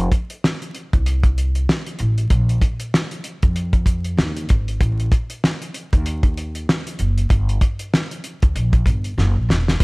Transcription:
0.12 kick, closed hi-hat
0.30 closed hi-hat
0.44 snare
0.62 closed hi-hat
0.75 closed hi-hat
0.93 C2, kick, closed hi-hat
1.06 closed hi-hat
1.23 kick, closed hi-hat
1.38 closed hi-hat
1.55 closed hi-hat
1.69 snare
1.87 closed hi-hat
1.99 A1, closed hi-hat
2.18 closed hi-hat
2.30 A#1, kick, closed hi-hat
2.49 closed hi-hat
2.61 kick, closed hi-hat
2.80 closed hi-hat
2.94 snare
3.11 closed hi-hat
3.24 closed hi-hat
3.43 F2, kick, closed hi-hat
3.56 closed hi-hat
3.73 kick, closed hi-hat
3.86 kick, closed hi-hat
4.05 closed hi-hat
4.17 D#2, snare
4.37 closed hi-hat
4.49 G#1, kick, closed hi-hat
4.68 closed hi-hat
4.81 A1, kick, closed hi-hat
5.00 closed hi-hat
5.12 kick, closed hi-hat
5.30 closed hi-hat
5.44 snare
5.62 closed hi-hat
5.74 closed hi-hat
5.93 D#2, kick, closed hi-hat
6.06 closed hi-hat
6.23 kick, closed hi-hat
6.37 closed hi-hat
6.55 closed hi-hat
6.69 snare
6.87 closed hi-hat
6.99 F#1, closed hi-hat
7.18 closed hi-hat
7.30 G1, kick, closed hi-hat
7.49 closed hi-hat
7.61 kick, closed hi-hat
7.79 closed hi-hat
7.94 snare
8.11 closed hi-hat
8.24 closed hi-hat
8.42 D2, kick, closed hi-hat
8.55 A#1, closed hi-hat
8.73 kick, closed hi-hat
8.85 G1, kick, closed hi-hat
9.04 closed hi-hat
9.18 F#1, snare
9.36 A#1
9.49 E1, snare
9.68 snare
9.80 F1, kick, closed hi-hat

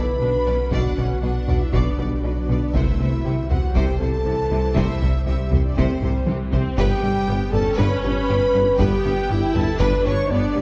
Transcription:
Already playing: B1 B2 D3 B3 E4 F#4 B4 B5
0.21 B1 B2 D4 B4
0.47 B1 B2 C#4 B4 D5
0.72 B1 B2 B3 D4 F#4 D5 F#5, taiko
0.97 B1 B2 C#4 B4 D5
1.22 B1 B2 D4 F#4 B4 F#5
1.47 B1 B2 D4 D5, taiko low-mid
1.61 E4 E5
1.72 B1 B2 B3 D4 D5, taiko
1.98 B1 B2 G3 B4 D5
2.23 B1 B2 F#3 D4 B4 D5
2.48 B1 B2 B3 B4 D5
2.73 C2 C3 G3 A3 E4 G4 C5 E5, taiko
2.99 C2 C3 C4 C5
3.25 C2 C3 G3 C4 G4
3.48 C2 C3 E3 F#4 C5 F#5, taiko low-mid
3.74 C2 C3 G4 C5 G5, taiko
3.98 C2 C3 C4 A4 A5
4.02 C5
4.25 C2 C3 E3 C4
4.29 G4
4.50 C2 C3 C4 C5
4.74 C2 C3 A3 E4 C5 E5, taiko
5.01 C2 C3 G3 C4 C5
5.25 C2 C3 C4 E4 G4 E5
5.51 C2 C3 E3 C5, taiko low-mid
5.65 D4 D5
5.76 C2 C3 A3 C4 C5, taiko
6.02 C2 C3 G3 C4 C5, taiko mid
6.27 C2 C3 E3 C4 G4, taiko high
6.53 C2 C3 C4 C5, taiko low
6.78 G1 G2 D3 G3 B3 G4 B4 G5, taiko
7.02 G1 G2 G3 G4 B4
7.28 G1 G2 B3 G4
7.52 G1 G2 B3 C#4 A4 B4 A5, taiko low-mid
7.76 G1 G2 G3 B4 B5, taiko
8.01 G1 G2 G4 B4 B5
8.28 G1 G2 G4
8.53 G1 G2 G4 B4
8.78 G1 G2 G3 B3 G4 B4 G5, taiko
9.03 G1 G2 G4 B4
9.30 G1 G2 E4 G4
9.54 G1 G2 B3 A4 B4 A5, taiko low-mid
9.78 G1 G2 G3 D4 B4 B5, taiko
10.04 G1 G2 G4 B4 C#5 C#6
10.29 G1 G2 B3 D4 G4 D5
10.55 G1 G2 G3 G4 B4

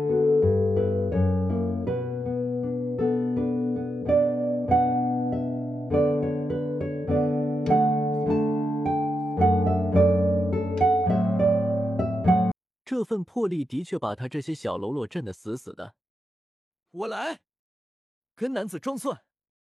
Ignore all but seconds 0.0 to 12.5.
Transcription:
Already playing: D3 A4
0.09 B3 F#4
0.42 G2
0.76 B3 E4 B4
1.12 F#2 C#5
1.49 A#3 E4
1.87 B2 B4
2.25 B3
2.63 D4
2.98 B3 A4
3.37 D4 B4
3.76 B3
4.05 B2 B3 D4 D5
4.68 B2 B3 D4 F#5
5.32 E5
5.90 D3 B3 D4 D5
6.22 C#5
6.50 B4
6.81 C#5
7.07 D3 B3 D4 D5
7.66 D3 A3 D4 F#5
8.26 D3 A3 D4
8.30 A5
8.86 G5
9.37 F#2 A3 D4
9.41 F#5
9.66 E5
9.92 F#2 A3 D4 D5
10.53 A4
10.81 F#5
11.06 A2 F#3
11.10 C4 E5
11.39 D5
11.99 E5
12.24 A2 F#3 C4 F#5

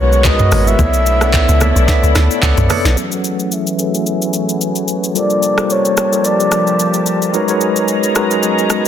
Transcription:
Already playing: B1 B2 G#3 B3 F#4 A#4 B4 C#5 D#5
0.12 shaker
0.24 G#3 F#4 A#4 B4 D#5, kick, clap, high bongo, shaker
0.39 mid tom, shaker
0.51 G#1 G#3 F#4 A#4 B4 C#5, cross-stick, open hi-hat, low conga, shaker
0.67 E5, low bongo, shaker
0.78 B1 A3 B3 D4 E4 A4 C#5 D5 E5, kick, low conga, shaker
0.93 shaker
1.06 shaker
1.20 B3 A4 C#5 D5 F#5, cross-stick, shaker
1.33 kick, clap, high bongo, shaker
1.49 C#2, shaker
1.60 B3 A4 C#5 D5 E5, cross-stick, low bongo, low conga, shaker
1.76 B1, high bongo, shaker
1.87 B3 A4 C#5 D5 E5, kick, snare, shaker
2.03 C#2, shaker
2.15 D2, cross-stick, snare, high bongo, low bongo, shaker
2.31 shaker
2.42 C#2 B3 A4 C#5 D5 F#5, kick, clap, high bongo, shaker
2.57 B1, mid tom, shaker
2.69 B3 A4 C#5 D5 F#5, cross-stick, open hi-hat, low conga, shaker
2.85 B1, snare, low bongo, shaker
2.96 E3 F#3 A3 B3 C#4 F#4 G#4 F#5 G#5, shaker
3.11 F#3 C#4 G#4 A4 B4 C#5, shaker
3.24 shaker
3.39 shaker
3.52 E5, shaker
3.67 shaker
3.78 F#3 C#4 G#4 A4 B4 C#5, shaker
3.94 shaker
4.06 shaker
4.22 shaker
4.33 shaker
4.49 shaker
4.61 shaker
4.76 shaker
4.88 shaker
5.04 shaker
5.14 C3 F3 G3 A#3 F4 G4 A4 A#4 C5 D5 A5, shaker
5.30 shaker
5.43 shaker
5.57 G3 F4 A4 A#4 C5, cross-stick, shaker
5.70 C#5, shaker
5.85 shaker
5.97 cross-stick, shaker
6.11 G3 F4 A4 A#4 C5, shaker
6.21 D5, shaker
6.26 D5
6.40 shaker
6.52 cross-stick, shaker
6.67 shaker
6.79 shaker
6.94 shaker
7.06 shaker
7.22 shaker
7.33 F#3 G#3 B3 C#4 D#4 F#4 G#4 A#4 B4 C#5 A#5, shaker
7.48 G#3 D#4 F#4 A#4 B4 C#5, shaker
7.61 shaker
7.76 shaker
7.88 shaker
8.03 shaker
8.15 G#3 D#4 F#4 A#4 B4 D#5, cross-stick, shaker
8.31 shaker
8.43 shaker
8.58 shaker
8.70 cross-stick, shaker

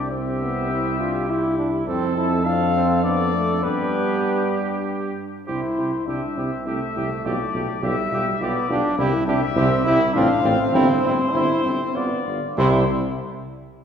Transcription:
Already playing: C2 D4
0.10 C4 G4 E5
0.42 B3
0.71 C4 E4
1.00 D4 F4
1.29 E4 G4
1.58 D4
1.87 F2 C4 A4
2.15 E4 A4
2.45 C4 D4 A4 F5
2.75 C4
3.03 B3 D4 A4 D5
3.34 A3
3.63 G2 B3 D4 G4 B4
5.47 C2 E4 G4 C5
5.78 C2 E4 G4
6.07 C2 D4 E4 G4 E5
6.37 C2 C4 E4 G4
6.66 C2 A3 E4 G4 E5
6.96 C2 E4 G4
7.25 B1 F4 G4 D5
7.54 B1 F4 G4
7.83 B1 G3 F4 G4 E5
8.11 B1 F4 G4
8.41 B1 B3 F4 G4 D5
8.70 B1 D4 F4 G4
8.98 C2 E4 G4
9.27 C2 D4 E4 G4 E5
9.55 C2 C4 E4 G4
9.85 C2 E4 G4
10.14 A1 C4 D4 F4 F5
10.44 A1 C4 F4
10.74 G1 C4 E4 C5
11.04 G1 C4 E4
11.33 G1 C4 E4
11.64 G1 C4 E4
11.94 G1 B3 F4 D5
12.26 G1 B3 F4
12.57 C2 C3 G3 E4 C5

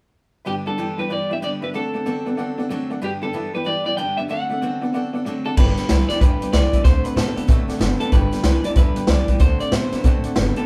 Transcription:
0.45 G2 D3 G3 B3 D4 G4 B4 D5 G5
0.65 G2 D3 G3 B3 D4 G4 A4 B4 D5 F#5
0.77 G2 D3 E3 G3 B3 D4 G4 B4 D5 G5
0.97 G2 E3 G3 B3 D4 G4 B4 D5 G5
1.09 G2 E3 G3 B3 D4 G4 B4 D5 G5
1.29 G2 E3 B3 D4 G4 B4 D5 E5 G5
1.33 G3
1.41 G2 D3 G3 B3 D4 G4 B4 D5 G5
1.61 G2 D3 G3 B3 D4 G4 B4 D5 E5
1.73 D3 F#3 A3 C4 D4 A4 D5 F#5
1.93 D3 A3 C4 D4 A4 D5 F#5
2.05 D3 F#3 B3 C4 D4 A4 D5 F#5
2.25 D3 B3 C4 D4 A4 D5 F#5
2.37 D3 F#3 B3 C4 D4 A4 D5 F#5
2.58 D3 B3 D4 A4 D5 F#5
2.62 C4
2.69 D3 F#3 A3 C4 D4 A4 D5 F#5
2.90 D3 A3 C4 D4 A4 D5 F#5
3.02 G2 D3 G3 B3 D4 G4 B4 D5 G5
3.22 G2 D3 G3 B3 D4 G4 A4 B4 D5 G5
3.33 G2 D3 E3 G3 B3 D4 G4 B4 D5 E5
3.54 G2 E3 G3 B3 D4 G4 B4 D5 G5
3.65 G2 E3 G3 B3 D4 G4 B4 D5 G5
3.84 G2 E3 G3 B3 D4 G4 B4 D5 G5
3.97 G2 D3 G3 B3 D4 G4 B4 D5 G5 A5
4.16 G2 D3 B3 D4 G4 B4 D5 E5 F#5
4.21 G3
4.28 D3 F#3 A3 C4 D4 A4 D5 F#5
4.49 D3 A3 C4 D4 A4 D5 E5
4.61 D3 F#3 B3 C4 D4 A4 D5 F#5
4.81 D3 B3 D4 A4 D5 F#5
4.85 C4
4.93 D3 F#3 B3 C4 D4 A4 D5 F#5
5.13 D3 B3 D4 A4 D5 F#5
5.18 C4
5.24 D3 F#3 A3 C4 D4 A4 D5 F#5
5.45 D3 A3 C4 D4 A4 D5 F#5
5.56 G1 G2 D3 G3 B3 D4 G4 B4 D5 G5, kick, crash
5.77 G3 B3 D4 G4 B4 D5 G5, muted upright bass stroke, snare, closed hi-hat
5.89 C2 G2 E3 G3 B3 D4 G4 B4 D5 G5, snare, closed hi-hat
6.09 G2 E3 G3 B3 D4 G4 B4 D5 G5, snare, closed hi-hat
6.21 E2 G2 D3 G3 B3 D4 G4 B4 D5 G5, kick, closed hi-hat
6.40 G3 B3 D4 G4 B4 D5 G5, muted upright bass stroke, closed hi-hat
6.52 C2 G2 E3 G3 B3 D4 G4 B4 D5 G5, snare, closed hi-hat
6.72 G2 E3 G3 B3 D4 G4 B4 D5 E5, muted upright bass stroke, kick, closed hi-hat
6.84 D2 D3 F#3 A3 C4 D4 A4 C5 D5 F#5, kick, snare, closed hi-hat
7.03 C4 D4 A4 B4 D5 F#5, closed hi-hat
7.16 C3 D3 F#3 B3 C4 D4 A4 D5 F#5, snare, closed hi-hat
7.35 D3 B3 C4 D4 A4 D5 F#5, muted upright bass stroke, closed hi-hat
7.47 B2 D3 F#3 A3 C4 D4 A4 D5 E5, kick, closed hi-hat
7.68 C4 D4 A4 D5 F#5, muted upright bass stroke, snare, closed hi-hat
7.79 F#1 D3 F#3 B3 C4 D4 A4 D5 F#5, snare, closed hi-hat
7.99 D3 B3 C4 D4 A4 D5 F#5, muted upright bass stroke, closed hi-hat
8.11 G1 G2 D3 G3 B3 D4 G4 B4 D5 G5, kick, closed hi-hat
8.31 G3 B3 D4 G4 B4 D5 G5, muted upright bass stroke, snare, closed hi-hat
8.43 C2 G2 E3 G3 B3 D4 G4 B4 D5 G5, snare, closed hi-hat
8.64 G2 E3 G3 B3 D4 G4 B4 D5 A5, muted upright bass stroke, closed hi-hat
8.75 E2 G2 D3 G3 B3 D4 G4 B4 D5 E5, kick, closed hi-hat
8.95 G3 B3 D4 G4 B4 D5 G5, muted upright bass stroke, closed hi-hat
9.07 C2 G2 E3 G3 B3 D4 G4 B4 D5 G5, snare, closed hi-hat
9.28 G2 E3 G3 B3 D4 G4 B4 D5 G5, kick, closed hi-hat
9.39 D2 D3 F#3 A3 C4 D4 A4 C5 D5 F#5, kick, closed hi-hat
9.59 C4 D4 A4 D5 F#5, muted upright bass stroke, closed hi-hat
9.72 C3 D3 F#3 B3 C4 D4 A4 C5 D5 E5, snare, closed hi-hat
9.92 D3 B3 C4 D4 A4 D5 F#5, muted upright bass stroke, snare, closed hi-hat
10.04 B2 D3 F#3 A3 C4 D4 A4 D5 F#5, kick, closed hi-hat
10.24 C4 D4 A4 D5 F#5, muted upright bass stroke, closed hi-hat
10.35 F#1 D3 F#3 B3 C4 D4 A4 D5 F#5, snare, closed hi-hat
10.55 D3 B3 C4 D4 A4 D5 F#5, muted upright bass stroke, closed hi-hat

